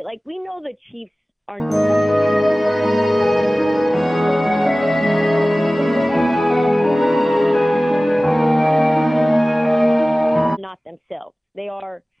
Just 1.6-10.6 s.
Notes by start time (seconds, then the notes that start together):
Already playing: A#3 D#4 A#4
1.69 G#1 G#2 G#3 B3 D#5, triangle
1.89 G#4
2.08 C#4 B4
2.28 G#3
2.46 B3 D#4
2.67 B4
2.82 G#3 A#3 A#5
3.03 G#4
3.19 F#1 F#2 D#4 B4 G#5
3.40 G#3
3.58 C#4 D#4
3.76 B4
3.92 E1 E2 G#3 C#5 F#5
4.10 G#4
4.28 C#5
4.46 G#3
4.66 C#4 E5
4.83 C#5
5.01 G#3 D#4
5.21 G#4
5.38 G#3 E4 C#5 E5
5.58 G#3
5.76 A#3 C#4
5.96 C#5
6.10 E1 E2 B3 B4 G#5
6.15 E2
6.35 G#4
6.50 B4 F#5
6.66 G#3 G#5
6.82 C#4 D4 A#5
6.87 E4 G#4
7.02 B4
7.19 G#3 G#4
7.36 G#4
7.53 B3 D4 B4 G#5
7.73 G#3
7.89 G#3 D4
8.06 B4
8.23 D#2 D#3 A#3 D#4 G5
8.27 A#4
8.41 A#4
8.59 C#4 D#5
8.77 A#3
8.95 B3 D#4
9.12 D#5
9.29 A#3 G#5
9.48 A#4
9.62 A#3 D#4 D#5 G5
9.66 A#4
9.82 A#3
9.98 D#4
10.17 D#5
10.32 E2 B5
10.36 E1
10.52 G#4